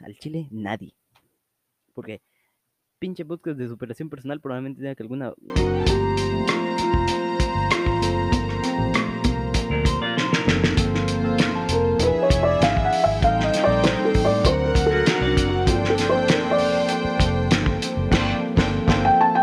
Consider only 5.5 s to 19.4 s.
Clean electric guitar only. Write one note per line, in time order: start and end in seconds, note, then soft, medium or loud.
9.71 9.85 D4 soft
9.71 9.85 A#4 medium
9.87 10.01 C5 medium
10.02 10.16 F4 medium
10.02 10.16 D5 medium
10.17 10.31 C5 medium
10.32 10.76 D4 soft
10.32 10.75 A#4 medium
14.91 15.06 A#3 medium
14.91 15.05 F#4 medium
15.06 15.21 D4 medium
15.06 15.21 A#4 medium
15.22 15.65 F#4 medium
15.22 15.65 D5 soft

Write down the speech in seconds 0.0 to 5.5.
Al chile, nadie. Porque pinche podcast de superación personal probablemente tenga que, alguna,